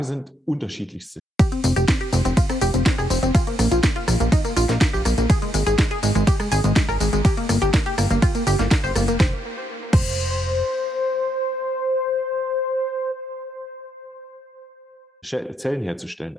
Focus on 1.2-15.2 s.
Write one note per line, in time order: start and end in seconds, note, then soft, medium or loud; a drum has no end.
1.39 1.48 G4 loud
1.39 kick loud
1.39 closed hi-hat medium
1.39 ride medium
1.39 tambourine soft
1.52 1.60 C4 medium
1.52 closed hi-hat soft
1.64 1.73 F1 medium
1.64 1.72 C4 medium
1.64 open hi-hat loud
1.64 tambourine medium
1.76 1.85 F1 medium
1.76 1.84 G4 medium
1.76 closed hi-hat medium
1.76 tambourine soft
1.88 1.97 C4 medium
1.88 kick loud
1.88 snare loud
1.88 closed hi-hat medium
1.88 ride medium
1.88 tambourine soft
2.01 2.09 G4 medium
2.01 closed hi-hat soft
2.13 2.22 F1 medium
2.13 2.21 C4 medium
2.13 open hi-hat medium
2.13 tambourine medium
2.25 2.34 F1 medium
2.25 2.33 C4 medium
2.25 closed hi-hat medium
2.25 tambourine soft
2.37 2.45 F4 medium
2.37 kick loud
2.37 closed hi-hat medium
2.37 ride medium
2.37 tambourine soft
2.49 2.58 C4 medium
2.49 cross-stick medium
2.49 closed hi-hat soft
2.49 tambourine soft
2.61 2.70 F1 medium
2.61 2.70 G4 medium
2.61 open hi-hat loud
2.61 tambourine medium
2.74 2.82 F1 medium
2.74 2.82 C4 medium
2.74 closed hi-hat medium
2.74 tambourine soft
2.86 2.94 C4 medium
2.86 kick loud
2.86 snare loud
2.86 closed hi-hat medium
2.86 ride medium
2.86 tambourine soft
2.98 3.07 F1 medium
2.98 3.06 G#4 loud
2.98 cross-stick medium
2.98 tambourine soft
3.10 3.19 F1 medium
3.10 3.19 C4 medium
3.10 open hi-hat medium
3.10 tambourine medium
3.23 3.31 F1 medium
3.23 3.31 C4 medium
3.23 closed hi-hat medium
3.23 tambourine soft
3.35 3.43 F4 medium
3.35 kick loud
3.35 closed hi-hat medium
3.35 ride medium
3.35 tambourine soft
3.47 3.55 A#3 medium
3.47 closed hi-hat soft
3.59 3.68 A#1 loud
3.59 3.67 A#3 medium
3.59 cross-stick medium
3.59 open hi-hat loud
3.59 tambourine medium
3.71 3.80 A#1 medium
3.71 3.80 F4 medium
3.71 closed hi-hat medium
3.71 tambourine soft
3.83 3.92 A#3 medium
3.83 kick loud
3.83 snare loud
3.83 closed hi-hat medium
3.83 ride medium
3.83 tambourine soft
3.96 4.04 F4 medium
3.96 closed hi-hat soft
4.08 4.17 A#1 loud
4.08 4.16 A#3 medium
4.08 cross-stick medium
4.08 open hi-hat loud
4.08 tambourine medium
4.20 4.29 A#1 medium
4.20 4.28 A#3 medium
4.20 closed hi-hat medium
4.20 tambourine soft
4.32 4.41 D#4 loud
4.32 kick loud
4.32 closed hi-hat medium
4.32 ride medium
4.32 tambourine soft
4.45 4.53 A#3 medium
4.45 closed hi-hat soft
4.45 tambourine soft
4.56 4.65 A#1 medium
4.56 4.65 F4 medium
4.56 open hi-hat loud
4.56 tambourine medium
4.69 4.77 A#1 medium
4.69 4.77 A#3 medium
4.69 snare soft
4.69 closed hi-hat medium
4.69 tambourine soft
4.81 4.89 A#3 medium
4.81 kick loud
4.81 snare loud
4.81 closed hi-hat medium
4.81 ride medium
4.81 tambourine soft
4.93 5.02 A#1 medium
4.93 5.01 G4 medium
4.93 tambourine soft
5.05 5.14 A#1 loud
5.05 5.14 A#3 medium
5.05 cross-stick medium
5.05 open hi-hat loud
5.05 tambourine medium
5.18 5.26 A#1 medium
5.18 5.26 A#3 medium
5.18 closed hi-hat medium
5.18 tambourine soft
5.30 5.38 G#4 loud
5.30 kick loud
5.30 closed hi-hat medium
5.30 ride medium
5.30 tambourine soft
5.42 5.50 G#3 medium
5.42 closed hi-hat soft
5.54 5.63 G#1 medium
5.54 5.63 G#3 medium
5.54 open hi-hat loud
5.54 tambourine medium
5.67 5.75 G#1 medium
5.67 5.75 G#4 medium
5.67 closed hi-hat medium
5.67 tambourine soft
5.78 5.87 G#3 medium
5.78 kick loud
5.78 snare loud
5.78 closed hi-hat medium
5.78 ride medium
5.78 tambourine soft
5.91 5.99 G#4 medium
5.91 closed hi-hat soft
6.03 6.12 G#1 loud
6.03 6.11 G#3 medium
6.03 open hi-hat loud
6.03 tambourine medium
6.15 6.24 G#1 medium
6.15 6.23 G#3 medium
6.15 closed hi-hat medium
6.15 tambourine soft
6.27 6.36 G4 medium
6.27 kick loud
6.27 closed hi-hat medium
6.27 ride medium
6.27 tambourine soft
6.40 6.48 G#3 medium
6.40 cross-stick medium
6.40 closed hi-hat soft
6.40 tambourine soft
6.52 6.61 G#1 loud
6.52 6.60 G#4 medium
6.52 open hi-hat loud
6.52 tambourine medium
6.64 6.73 G#1 medium
6.64 6.72 G#3 medium
6.64 closed hi-hat medium
6.64 tambourine soft
6.76 6.84 G#3 medium
6.76 kick loud
6.76 snare loud
6.76 closed hi-hat medium
6.76 ride medium
6.76 tambourine soft
6.88 6.97 G#1 medium
6.88 6.97 A#4 loud
6.88 cross-stick medium
6.88 tambourine soft
7.00 7.09 G#1 loud
7.00 7.09 G#3 medium
7.00 open hi-hat loud
7.00 tambourine medium
7.13 7.21 G#1 medium
7.13 7.21 G#3 medium
7.13 closed hi-hat medium
7.13 tambourine soft
7.25 7.33 G4 loud
7.25 kick loud
7.25 closed hi-hat medium
7.25 ride medium
7.25 tambourine soft
7.37 7.45 A#3 medium
7.37 closed hi-hat soft
7.49 7.58 G1 medium
7.49 7.58 A#3 medium
7.49 cross-stick medium
7.49 open hi-hat loud
7.49 tambourine medium
7.62 7.70 G1 medium
7.62 7.70 G4 medium
7.62 closed hi-hat medium
7.62 tambourine soft
7.74 7.82 A#3 medium
7.74 kick loud
7.74 snare loud
7.74 closed hi-hat medium
7.74 ride medium
7.74 tambourine soft
7.86 7.94 G4 medium
7.86 closed hi-hat soft
7.98 8.07 G1 medium
7.98 8.06 A#3 medium
7.98 cross-stick medium
7.98 open hi-hat loud
7.98 tambourine medium
8.10 8.19 G1 medium
8.10 8.19 A#3 medium
8.10 closed hi-hat soft
8.10 tambourine soft
8.22 8.31 F4 medium
8.22 kick loud
8.22 closed hi-hat medium
8.22 ride medium
8.22 tambourine soft
8.35 8.43 A#3 medium
8.35 closed hi-hat soft
8.35 tambourine soft
8.47 8.56 G1 loud
8.47 8.55 G4 medium
8.47 open hi-hat loud
8.47 tambourine medium
8.59 8.68 G1 medium
8.59 8.67 A#3 medium
8.59 snare soft
8.59 closed hi-hat soft
8.59 tambourine soft
8.71 8.80 A#3 medium
8.71 kick loud
8.71 snare loud
8.71 closed hi-hat medium
8.71 ride medium
8.71 tambourine soft
8.84 8.92 G1 medium
8.84 8.92 C5 loud
8.84 tambourine soft
8.95 9.09 G1 loud
8.95 9.04 A#3 medium
8.95 cross-stick medium
8.95 open hi-hat medium
8.95 tambourine medium
9.08 9.16 F1 medium
9.08 9.16 A#3 medium
9.08 closed hi-hat medium
9.08 tambourine soft
9.20 9.34 F1 loud
9.20 9.34 C5 medium
9.20 kick loud
9.20 snare medium
9.93 10.62 F1 loud
9.93 13.11 C5 medium
9.93 kick loud
9.93 crash medium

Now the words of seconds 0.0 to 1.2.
sind, unterschiedlichste